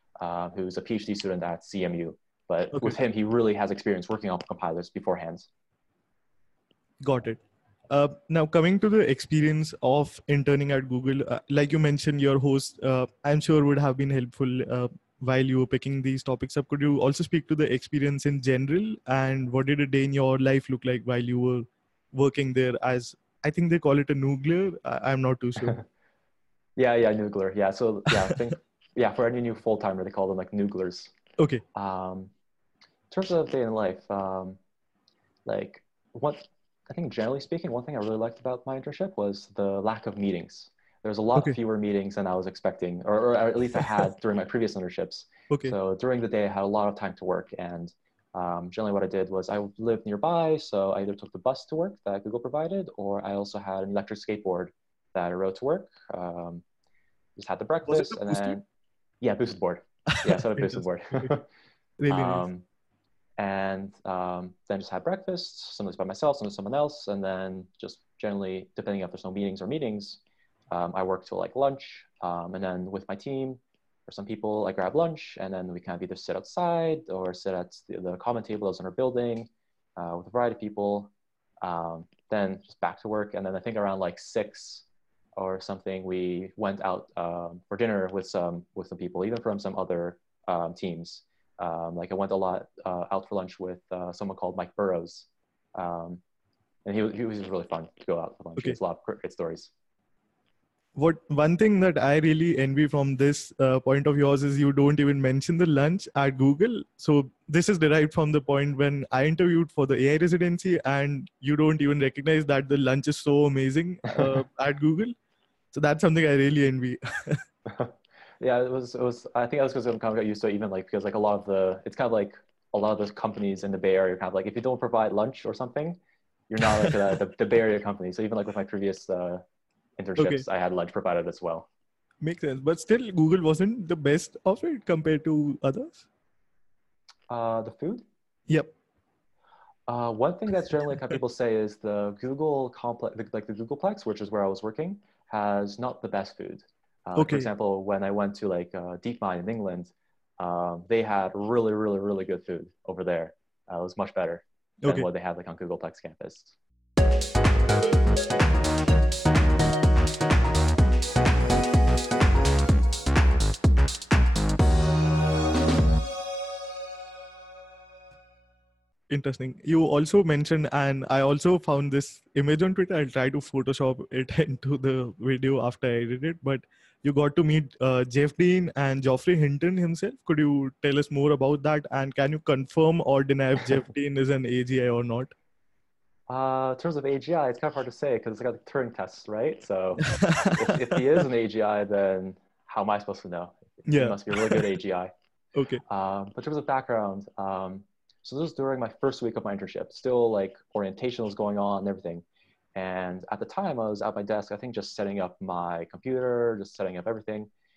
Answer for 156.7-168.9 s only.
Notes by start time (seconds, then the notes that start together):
156.97 G#1 G#3 F#4 G#4 B4 C#5 D#5 F#5, kick, closed hi-hat, ride, shaker
157.11 snare, shaker
157.21 open hi-hat, ride, shaker
157.35 G#1 G#3 F#4 G#4 B4 D#5 F#5, closed hi-hat, shaker
157.45 kick, snare, clap, closed hi-hat, ride, shaker
157.59 shaker
157.69 G#2 G#3 F#4 G#4 A#4 B4 D#5 F#5, open hi-hat, ride, shaker
157.82 A#4, snare, closed hi-hat, shaker
157.93 G#3 F#4 G#4 B4 D#5 F#5, kick, closed hi-hat, ride, shaker
158.06 G#1, shaker
158.16 C#5, open hi-hat, ride, shaker
158.23 closed hi-hat
158.30 G#3 F#4 G#4 B4 D#5 F#5, closed hi-hat, shaker
158.40 D#2, kick, snare, clap, closed hi-hat, ride, shaker
158.54 D#3 F#4 A#4 C#5 D#5 A#5, shaker
158.64 D#2, snare, open hi-hat, ride, shaker
158.78 snare, closed hi-hat, shaker
158.88 D#2 D#3 F#4 A#4 C#5 D#5 F#5, kick, closed hi-hat, ride, shaker
159.02 shaker
159.12 open hi-hat, ride, shaker
159.25 D#2 D#3 F#4 A#4 C#5 D#5 F#5, closed hi-hat, ride, shaker
159.36 kick, snare, clap, closed hi-hat, ride, shaker
159.50 shaker
159.59 D#1 D#3 F#4 A#4 C#5 D#5 F#5, open hi-hat, shaker
159.73 D#5, closed hi-hat, shaker
159.83 D#3 F#4 A#4 C#5 D#5 F#5, kick, closed hi-hat, ride, shaker
159.97 D#2, snare, clap, shaker
160.07 open hi-hat, ride, shaker
160.14 closed hi-hat
160.21 D#3 F#4 A#4 C#5 D#5 F#5, snare, closed hi-hat, shaker
160.31 A#1, kick, snare, clap, closed hi-hat, ride, shaker
160.44 D#3 F#4 A#4 C#5 D#5 A#5, snare, shaker
160.55 D#2, open hi-hat, ride, shaker
160.68 closed hi-hat, ride, shaker
160.78 B1 B3 F#4 G#4 B4 D#5 F#5 G#5 D#6, kick, closed hi-hat, ride, shaker
160.92 snare, shaker
161.02 open hi-hat, ride, shaker
161.16 B1 B3 F#4 G#4 B4 D#5 F#5, closed hi-hat, shaker
161.26 kick, snare, clap, closed hi-hat, ride, shaker
161.40 shaker
161.50 F#1 B3 F#4 G#4 B4 D#5 F#5, open hi-hat, ride, shaker
161.63 snare, closed hi-hat, shaker
161.74 B3 F#4 G#4 B4 D#5 F#5, kick, closed hi-hat, ride, shaker
161.87 B1, snare, shaker
161.97 open hi-hat, ride, shaker
162.04 closed hi-hat
162.11 B3 F#4 G#4 B4 D#5 F#5, closed hi-hat, shaker
162.21 F#1, kick, snare, clap, closed hi-hat, ride, shaker
162.35 C#3 F4 G#4 B4 C#5 A#5, shaker
162.45 C#2 F5 C#6, snare, open hi-hat, ride, shaker
162.59 closed hi-hat, shaker
162.69 C#2, kick, closed hi-hat, shaker
162.83 shaker
162.93 open hi-hat, shaker
163.06 C#2, closed hi-hat, shaker
163.16 kick, clap, closed hi-hat, shaker
163.31 shaker
163.40 G#1, open hi-hat, shaker
163.54 closed hi-hat, shaker
163.64 kick, closed hi-hat, shaker
163.78 C#2, clap, shaker
163.88 open hi-hat, shaker
163.95 closed hi-hat
164.02 closed hi-hat, shaker
164.12 B1, kick, clap, closed hi-hat, shaker
164.26 shaker
164.36 G#1, open hi-hat, shaker
164.49 closed hi-hat, shaker
164.59 D#2 F#4 A#4 C#5 D#5 F#5 D#6, kick, crash
165.55 snare
165.68 snare
165.78 kick